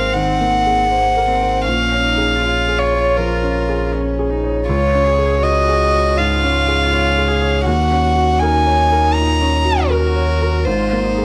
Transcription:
Already playing: G#1 G#2 A#3 C4 G#4 A#4 C5 F5
0.14 D#3 F#5
0.41 A#3
0.66 G#4
0.88 A#3 C5
1.17 A#4
1.27 C4
1.42 C5
1.64 A#1 A#2 C#4 F5
1.92 C#4
2.05 D#4
2.17 G#4
2.43 F4 C#5
2.68 G#4
2.79 C#5
2.94 C#5
3.17 F3 A#4
3.43 C#4
3.69 G#4
3.94 C#4 C#5
4.19 G#4
4.30 D#4
4.44 C#5
4.67 C#2 F4 C#5
4.94 C#4
5.04 G#4
5.18 G#4
5.42 F#4 C#5 D#5
5.69 G#4
5.94 C#5
6.17 G#2 F4 F5
6.44 C#4
6.68 G#4
6.91 F4 C#5
7.18 G#4
7.28 G#4
7.41 C#5
7.65 D#2 F#4 F#5
7.91 C#4
8.15 F#4
8.39 D#4 A#4 G#5
8.67 C#5
8.92 A#4
9.14 A#2 A#5
9.41 C#4
9.65 F#4
9.89 F#4 A#4
10.16 C#5
10.41 A#4
10.65 G#1 G#2 F4 C5
10.93 A#3
11.04 D#4
11.18 G#4

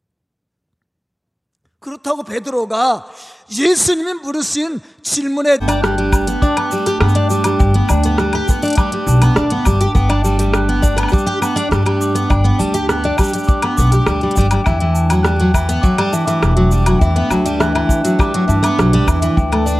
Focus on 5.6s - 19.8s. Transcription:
Already playing: G1 A3 D4 B4 G5
5.68 D4, closed hi-hat, low woodblock, shaker
5.82 G3 F#6, cross-stick, shaker
5.98 G3, closed hi-hat
6.12 kick, low woodblock, shaker
6.27 B3, closed hi-hat, shaker
6.42 D4 D6, kick, shaker
6.57 B3, closed hi-hat, low woodblock
6.71 G3 A5, shaker
6.86 G4, cross-stick, closed hi-hat, shaker
7.00 G2 B3, cross-stick, low woodblock
7.09 shaker
7.15 D4, closed hi-hat
7.30 G3 D6, shaker
7.44 G3, closed hi-hat, low woodblock, shaker
7.60 G1 G5, kick, shaker
7.74 B3, closed hi-hat
7.89 D2 D4 A5, low woodblock, shaker
8.03 B3, closed hi-hat, shaker
8.18 G3 F#6, cross-stick, shaker
8.33 G4, closed hi-hat, low woodblock
8.48 B3, kick, shaker
8.62 D4, closed hi-hat, shaker
8.65 closed hi-hat
8.68 closed hi-hat
8.70 closed hi-hat
8.73 closed hi-hat
8.75 G3 D6, kick, closed hi-hat, low woodblock, shaker
8.92 G3, closed hi-hat
9.07 B1 A5, shaker
9.22 B3, closed hi-hat, low woodblock, shaker
9.36 D2 D4, cross-stick, shaker
9.50 B3, closed hi-hat
9.65 G1 G3 D6, kick, low woodblock, shaker
9.81 G4, closed hi-hat, shaker
9.95 G1 B3 G5, kick, shaker
10.09 D4, closed hi-hat, low woodblock
10.24 G3 A5, shaker
10.39 G3, closed hi-hat, shaker
10.53 F#6, cross-stick, low woodblock, shaker
10.69 B3, closed hi-hat
10.82 D4, kick, shaker
10.97 B3, closed hi-hat, low woodblock, shaker
11.03 low woodblock
11.08 G3, low woodblock, shaker
11.13 D6, kick, shaker
11.18 shaker
11.27 G4, closed hi-hat
11.42 B3 A5, low woodblock, shaker
11.56 D4, cross-stick, closed hi-hat, shaker
11.71 G2 G3, cross-stick, shaker
11.85 G3, closed hi-hat, low woodblock
12.01 D6, shaker
12.15 B3, closed hi-hat, shaker
12.30 G1 D4 G5, kick, low woodblock, shaker
12.44 B3, closed hi-hat
12.59 D2 G3 A5, shaker
12.74 G4, closed hi-hat, shaker
12.89 B3 F#6, cross-stick, shaker
13.04 D4, closed hi-hat
13.18 G3, kick, low woodblock, shaker
13.23 shaker
13.28 shaker
13.33 G3, closed hi-hat, shaker
13.38 shaker
13.44 D6, shaker
13.48 kick, shaker
13.62 B3, closed hi-hat, low woodblock
13.77 B1 B3 D6, kick, shaker
13.91 G4 G5, cross-stick, closed hi-hat, shaker
14.06 D2 G3, cross-stick, low woodblock, shaker
14.20 G3 G5, closed hi-hat
14.31 closed hi-hat
14.36 G1 G3 G5, kick, shaker
14.41 closed hi-hat
14.51 G3, closed hi-hat, low woodblock, shaker
14.64 E2 E3 A3 G5, kick, low woodblock, shaker
14.80 E3, closed hi-hat
14.94 A5, shaker
15.10 F#3, closed hi-hat, low woodblock, shaker
15.23 G3 F#6, cross-stick, shaker
15.31 D4
15.40 F#3, closed hi-hat
15.54 E3, kick, low woodblock, shaker
15.69 B3, closed hi-hat, shaker
15.82 F#3 D6, kick, shaker
15.98 G3, closed hi-hat, low woodblock
16.12 E3 A5, shaker
16.26 E3 D6, cross-stick, closed hi-hat, shaker
16.43 E1 B4, cross-stick, low woodblock, shaker
16.56 F#3, closed hi-hat
16.71 G3, shaker
16.86 F#3, closed hi-hat, low woodblock, shaker
16.99 E2 E3 G5, kick, shaker
17.16 B3, closed hi-hat
17.30 D2 F#3 A5, low woodblock, shaker
17.45 G3, closed hi-hat, shaker
17.60 E3 F#6, cross-stick, shaker
17.75 E3, closed hi-hat, low woodblock
17.89 kick, shaker
18.04 F#3, closed hi-hat, shaker
18.19 G3 D6, kick, low woodblock, shaker
18.34 F#3, closed hi-hat
18.48 G2 E3 A5, shaker
18.63 B3 D6, closed hi-hat, low woodblock, shaker
18.78 B1 F#3, cross-stick, shaker
18.93 G3, closed hi-hat
19.08 E2 E3, kick, low woodblock, shaker
19.22 E3, closed hi-hat, shaker
19.37 D2 G5, kick, shaker
19.52 A3, closed hi-hat, low woodblock
19.66 D4 A5, shaker

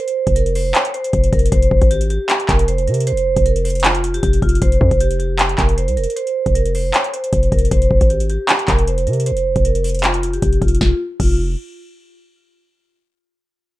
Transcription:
Already playing: C5
0.08 closed hi-hat
0.27 F1, kick, closed hi-hat
0.36 A#4, closed hi-hat
0.46 closed hi-hat
0.55 C5, open hi-hat
0.75 C#5, clap, closed hi-hat
0.85 closed hi-hat
0.94 C5, closed hi-hat
1.04 closed hi-hat
1.13 F1, kick, closed hi-hat
1.24 closed hi-hat
1.33 F1 A#4, kick, closed hi-hat
1.39 closed hi-hat
1.46 closed hi-hat
1.52 F1 C5, kick, closed hi-hat
1.62 closed hi-hat
1.71 F1, kick
1.82 G#1, kick, closed hi-hat
1.91 G4, closed hi-hat
2.01 closed hi-hat
2.10 G4, closed hi-hat
2.29 clap, closed hi-hat
2.40 closed hi-hat
2.49 F1 A#4, kick, clap, closed hi-hat
2.59 closed hi-hat
2.68 C5, closed hi-hat
2.78 closed hi-hat
2.87 C3 A#4, closed hi-hat
2.94 closed hi-hat
3.00 closed hi-hat
3.07 C5, closed hi-hat
3.12 F1
3.17 closed hi-hat
3.36 F1, kick, closed hi-hat
3.46 A#4, closed hi-hat
3.56 closed hi-hat
3.65 C5, closed hi-hat, open hi-hat
3.70 closed hi-hat
3.75 closed hi-hat
3.80 closed hi-hat
3.84 F4, clap, closed hi-hat
3.95 closed hi-hat
4.04 closed hi-hat
4.14 G4, closed hi-hat
4.23 F1 G4, kick, closed hi-hat
4.33 closed hi-hat
4.42 F1 F4, kick, closed hi-hat
4.49 closed hi-hat
4.55 closed hi-hat
4.62 F1 C5, kick, closed hi-hat
4.72 closed hi-hat
4.81 F2, kick
4.91 F1, kick, closed hi-hat
5.00 G4, closed hi-hat
5.11 closed hi-hat
5.19 G4, closed hi-hat
5.39 clap, closed hi-hat
5.49 closed hi-hat
5.58 F1 A#4, kick, clap, closed hi-hat
5.69 closed hi-hat
5.78 C5, closed hi-hat
5.88 C2, closed hi-hat
5.97 F1 A#4, closed hi-hat
6.04 closed hi-hat
6.10 closed hi-hat
6.16 C5, closed hi-hat
6.27 closed hi-hat
6.46 F1, kick, closed hi-hat
6.55 A#4, closed hi-hat
6.65 closed hi-hat
6.75 C5, open hi-hat
6.94 C#5, clap, closed hi-hat
7.04 closed hi-hat
7.13 C5, closed hi-hat
7.24 closed hi-hat
7.33 F1, kick, closed hi-hat
7.43 closed hi-hat
7.52 F1 A#4, kick, closed hi-hat
7.59 closed hi-hat
7.65 closed hi-hat
7.71 F1 C5, kick, closed hi-hat
7.82 closed hi-hat
7.91 F1, kick
8.01 G#1, kick, closed hi-hat
8.10 G4, closed hi-hat
8.20 closed hi-hat
8.30 G4, closed hi-hat
8.49 clap, closed hi-hat
8.59 closed hi-hat
8.68 F1 A#4, kick, clap, closed hi-hat
8.79 closed hi-hat
8.88 C5, closed hi-hat
8.98 closed hi-hat
9.07 C3 A#4, closed hi-hat
9.13 closed hi-hat
9.20 closed hi-hat
9.26 C5, closed hi-hat
9.31 F1
9.37 closed hi-hat
9.56 F1, kick, closed hi-hat
9.65 A#4, closed hi-hat
9.75 closed hi-hat
9.84 C5, closed hi-hat, open hi-hat
9.89 closed hi-hat
9.95 closed hi-hat
9.99 closed hi-hat
10.04 F4, clap, closed hi-hat
10.14 closed hi-hat
10.23 closed hi-hat
10.33 G4, closed hi-hat
10.42 F1 G4, kick, closed hi-hat
10.53 closed hi-hat
10.62 F1 F4, kick, closed hi-hat
10.68 closed hi-hat
10.75 closed hi-hat
10.81 F1 F4, kick, snare
11.20 F1 F4, kick, crash

